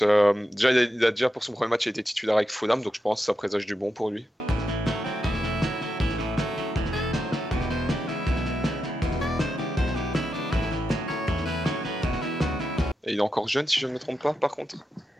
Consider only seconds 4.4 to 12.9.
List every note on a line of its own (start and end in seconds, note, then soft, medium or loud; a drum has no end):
4.48 4.89 A1 medium
4.48 4.68 A2 medium
4.48 4.66 A2 medium
4.48 4.68 E3 loud
4.48 4.67 E3 loud
4.48 4.68 A3 medium
4.48 4.68 C#4 loud
4.48 4.66 E4 medium
4.48 kick loud
4.48 snare soft
4.58 snare soft
4.68 4.85 A2 medium
4.68 4.85 E3 medium
4.68 4.86 A3 soft
4.68 4.86 C#4 medium
4.68 4.87 E4 medium
4.68 snare soft
4.86 5.04 A2 medium
4.86 5.05 E3 medium
4.86 5.04 F#3 medium
4.86 5.04 A3 loud
4.86 5.04 E4 medium
4.86 snare loud
4.86 hi-hat pedal medium
5.04 5.23 A2 medium
5.04 5.23 F#3 medium
5.04 5.23 A3 soft
5.04 5.22 C4 loud
5.04 5.24 C#4 medium
5.04 5.24 E4 medium
5.04 muted upright bass stroke medium
5.04 snare soft
5.23 5.64 E1 medium
5.23 5.43 A2 medium
5.23 5.42 A2 medium
5.23 5.43 E3 medium
5.23 5.42 E3 medium
5.23 5.44 A3 medium
5.23 5.43 C#4 medium
5.23 5.97 E4 loud
5.23 5.42 E4 medium
5.23 kick loud
5.23 snare soft
5.34 snare soft
5.43 5.61 A2 medium
5.43 5.61 E3 medium
5.43 5.62 A3 soft
5.43 5.63 C#4 soft
5.43 5.62 E4 medium
5.43 snare soft
5.62 5.80 A2 medium
5.62 5.81 E3 medium
5.62 5.80 F#3 medium
5.62 5.82 A3 medium
5.62 5.81 C#4 medium
5.62 snare loud
5.62 hi-hat pedal medium
5.81 5.99 A2 medium
5.81 5.99 F#3 medium
5.81 6.00 A3 soft
5.81 6.00 C#4 medium
5.81 6.00 E4 medium
5.81 muted upright bass stroke medium
5.81 snare soft
6.00 6.40 A1 medium
6.00 6.17 A2 medium
6.00 6.19 A2 medium
6.00 6.19 E3 medium
6.00 6.18 E3 medium
6.00 6.20 A3 medium
6.00 6.19 C#4 medium
6.00 6.17 E4 loud
6.00 6.17 E4 medium
6.00 kick loud
6.00 snare soft
6.09 snare soft
6.18 6.36 A2 medium
6.18 6.37 E3 medium
6.18 6.36 A3 medium
6.18 6.38 A3 soft
6.18 6.39 C#4 medium
6.18 6.38 E4 soft
6.18 snare soft
6.37 6.55 A2 medium
6.37 6.57 E3 medium
6.37 6.56 F#3 medium
6.37 6.74 A3 loud
6.37 6.58 A3 medium
6.37 6.57 C#4 medium
6.37 6.56 E4 medium
6.37 snare loud
6.37 hi-hat pedal medium
6.57 6.74 A2 medium
6.57 6.74 F#3 medium
6.57 6.76 A3 soft
6.57 6.76 C#4 soft
6.57 6.76 E4 medium
6.57 muted upright bass stroke medium
6.57 snare soft
6.76 7.15 E1 medium
6.76 6.95 A2 medium
6.76 6.93 A2 medium
6.76 6.95 E3 medium
6.76 6.93 E3 medium
6.76 6.95 A3 medium
6.76 6.95 C#4 medium
6.76 6.94 E4 medium
6.76 kick loud
6.76 snare soft
6.85 snare soft
6.93 7.12 A2 medium
6.93 7.12 E3 medium
6.93 7.14 C#4 medium
6.93 7.14 E4 medium
6.93 7.12 A4 loud
6.93 snare soft
6.97 7.13 A3 soft
7.13 7.31 A2 medium
7.13 7.32 E3 medium
7.13 7.31 F#3 medium
7.13 7.33 A3 medium
7.13 7.33 C#4 medium
7.13 7.31 E4 medium
7.13 7.34 C5 medium
7.13 snare medium
7.13 hi-hat pedal medium
7.32 7.50 A2 medium
7.32 7.50 F#3 medium
7.32 7.52 A3 soft
7.32 7.52 C#4 soft
7.32 7.51 E4 soft
7.32 7.51 A4 medium
7.32 muted upright bass stroke medium
7.32 snare medium
7.51 7.91 E1 medium
7.51 7.70 E2 medium
7.51 7.68 E2 medium
7.51 7.71 B2 medium
7.51 7.69 B2 loud
7.51 7.71 E3 medium
7.51 7.71 G#3 medium
7.51 7.70 B3 medium
7.51 7.69 E4 medium
7.51 7.70 G4 loud
7.51 kick loud
7.51 snare soft
7.61 snare soft
7.70 7.87 E2 medium
7.70 7.87 B2 medium
7.70 7.88 E3 medium
7.70 7.89 G#3 soft
7.70 7.90 B3 medium
7.70 7.89 E4 medium
7.70 7.91 C5 loud
7.70 snare soft
7.89 8.06 E2 medium
7.89 8.06 C#3 medium
7.89 8.08 E3 medium
7.89 8.08 G#3 medium
7.89 8.08 B3 medium
7.89 8.07 E4 medium
7.89 8.10 G4 loud
7.89 snare loud
7.89 hi-hat pedal medium
8.08 8.25 E2 medium
8.08 8.25 C#3 medium
8.08 8.27 E3 soft
8.08 8.27 G#3 soft
8.08 8.28 B3 medium
8.08 8.81 E4 loud
8.08 8.27 E4 medium
8.08 muted upright bass stroke medium
8.08 snare soft
8.26 8.66 B1 medium
8.26 8.44 E2 medium
8.26 8.46 E2 medium
8.26 8.44 B2 loud
8.26 8.46 B2 medium
8.26 8.46 E3 medium
8.26 8.46 G#3 medium
8.26 8.46 B3 medium
8.26 8.45 E4 medium
8.26 kick loud
8.26 snare soft
8.36 snare soft
8.45 8.63 E2 medium
8.45 8.63 B2 medium
8.45 8.63 E3 soft
8.45 8.64 G#3 medium
8.45 8.65 B3 soft
8.45 8.65 E4 medium
8.45 snare soft
8.64 8.81 E2 medium
8.64 8.82 C#3 loud
8.64 8.83 E3 medium
8.64 8.84 G#3 medium
8.64 8.83 B3 medium
8.64 8.82 E4 medium
8.64 snare loud
8.64 hi-hat pedal medium
8.83 9.00 E2 medium
8.83 9.01 C#3 medium
8.83 9.01 E3 soft
8.83 9.02 G#3 medium
8.83 9.02 B3 medium
8.83 9.02 E4 medium
8.83 muted upright bass stroke medium
8.83 snare soft
9.02 9.42 E1 medium
9.02 9.19 E2 medium
9.02 9.21 E2 medium
9.02 9.19 B2 loud
9.02 9.21 B2 medium
9.02 9.21 E3 medium
9.02 9.20 G#3 medium
9.02 9.20 B3 medium
9.02 9.19 E4 loud
9.02 kick loud
9.02 snare soft
9.11 snare soft
9.20 9.38 E2 medium
9.20 9.38 B2 medium
9.20 9.38 E3 soft
9.20 9.39 G#3 medium
9.20 9.40 B3 medium
9.20 9.39 E4 medium
9.20 9.39 D5 loud
9.20 snare soft
9.39 9.57 E2 medium
9.39 9.57 C#3 medium
9.39 9.58 E3 medium
9.39 9.58 G#3 medium
9.39 9.57 B3 medium
9.39 9.56 E4 medium
9.39 9.57 C5 loud
9.39 snare loud
9.39 hi-hat pedal medium
9.57 9.75 E2 medium
9.57 9.76 C#3 medium
9.57 9.76 E3 soft
9.57 9.77 G#3 medium
9.57 9.77 B3 medium
9.57 9.77 E4 medium
9.57 9.77 G4 medium
9.57 muted upright bass stroke medium
9.57 snare soft
9.77 10.17 B1 medium
9.77 9.96 E2 medium
9.77 9.94 E2 medium
9.77 9.96 B2 medium
9.77 9.94 B2 medium
9.77 9.96 E3 medium
9.77 9.95 G#3 medium
9.77 9.95 B3 medium
9.77 9.94 E4 medium
9.77 9.97 C5 loud
9.77 kick loud
9.77 snare soft
9.87 snare soft
9.95 10.13 E2 medium
9.95 10.13 B2 medium
9.95 10.13 E3 soft
9.95 10.13 G#3 medium
9.95 10.14 B3 medium
9.95 10.14 E4 medium
9.95 10.14 G4 loud
9.95 snare soft
10.14 10.32 E2 medium
10.14 10.32 C#3 medium
10.14 10.33 E3 medium
10.14 10.34 G#3 medium
10.14 10.33 B3 medium
10.14 10.35 E4 loud
10.14 10.32 E4 medium
10.14 snare loud
10.14 hi-hat pedal loud
10.33 10.51 E2 medium
10.33 10.51 C#3 medium
10.33 10.51 E3 soft
10.33 10.52 G#3 soft
10.33 10.53 B3 medium
10.33 10.53 D4 loud
10.33 10.52 E4 soft
10.33 muted upright bass stroke medium
10.33 snare soft
10.51 10.92 A1 medium
10.51 10.71 A2 medium
10.51 10.69 A2 medium
10.51 10.71 E3 medium
10.51 10.70 E3 medium
10.51 10.72 A3 medium
10.51 10.71 C#4 medium
10.51 10.70 E4 loud
10.51 10.69 E4 medium
10.51 kick loud
10.51 snare soft
10.62 snare soft
10.70 10.88 A2 medium
10.70 10.89 E3 medium
10.70 10.89 A3 soft
10.70 10.90 C#4 medium
10.70 10.90 E4 medium
10.70 snare soft
10.89 11.07 A2 medium
10.89 11.09 E3 medium
10.89 11.07 F#3 medium
10.89 11.09 A3 medium
10.89 11.08 C#4 medium
10.89 11.07 E4 medium
10.89 snare loud
10.89 hi-hat pedal medium
11.08 11.26 A2 medium
11.08 11.26 F#3 medium
11.08 11.26 A3 medium
11.08 11.27 C#4 medium
11.08 11.27 E4 medium
11.08 11.45 C#5 loud
11.08 muted upright bass stroke medium
11.08 snare soft
11.27 11.68 E2 medium
11.27 11.46 A2 medium
11.27 11.45 A2 medium
11.27 11.46 E3 medium
11.27 11.45 E3 medium
11.27 11.47 A3 medium
11.27 11.45 C#4 medium
11.27 11.44 E4 medium
11.27 kick loud
11.27 snare soft
11.37 snare soft
11.46 11.63 A2 medium
11.46 11.64 E3 medium
11.46 11.64 A3 soft
11.46 11.65 C#4 soft
11.46 11.65 E4 medium
11.46 11.66 B4 loud
11.46 snare soft
11.64 11.82 A2 loud
11.64 11.84 E3 medium
11.64 11.83 F#3 loud
11.64 11.84 A3 medium
11.64 11.84 C#4 medium
11.64 11.82 E4 medium
11.64 11.85 C#5 loud
11.64 snare loud
11.64 hi-hat pedal medium
11.83 12.01 A2 medium
11.83 12.02 F#3 medium
11.83 12.03 A3 soft
11.83 12.03 C#4 soft
11.83 12.03 E4 soft
11.83 12.04 B4 medium
11.83 muted upright bass stroke medium
11.83 snare soft
12.02 12.16 E1 loud
12.02 12.21 E2 medium
12.02 12.20 E2 medium
12.02 12.22 B2 medium
12.02 12.20 B2 loud
12.02 12.22 E3 medium
12.02 12.22 G#3 medium
12.02 12.21 B3 medium
12.02 12.20 E4 medium
12.02 12.23 F#4 loud
12.02 kick loud
12.02 snare soft
12.13 snare soft
12.21 12.39 E2 medium
12.21 12.39 B2 medium
12.21 12.39 E3 medium
12.21 12.40 G#3 soft
12.21 12.41 B3 medium
12.21 12.40 E4 medium
12.21 12.40 E4 loud
12.21 muted upright bass stroke medium
12.21 snare soft
12.40 12.57 D2 medium
12.40 12.58 E2 medium
12.40 12.58 C#3 medium
12.40 12.60 E3 medium
12.40 12.60 G#3 medium
12.40 12.59 B3 medium
12.40 12.58 E4 medium
12.40 12.62 F#4 loud
12.40 snare loud
12.40 hi-hat pedal medium
12.59 12.76 E2 medium
12.59 12.77 C#3 medium
12.59 12.77 E3 medium
12.59 12.78 G#3 soft
12.59 12.78 B3 medium
12.59 12.78 E4 medium
12.59 12.80 E4 medium
12.59 snare soft
12.78 12.92 C#2 medium
12.78 12.92 E2 medium
12.78 12.92 B2 medium
12.78 12.92 E3 medium
12.78 12.92 G#3 medium
12.78 12.92 B3 medium
12.78 12.92 C#4 loud
12.78 12.92 E4 medium
12.78 kick loud
12.78 snare medium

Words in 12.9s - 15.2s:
Et il est encore jeune, si je ne me trompe pas, par contre.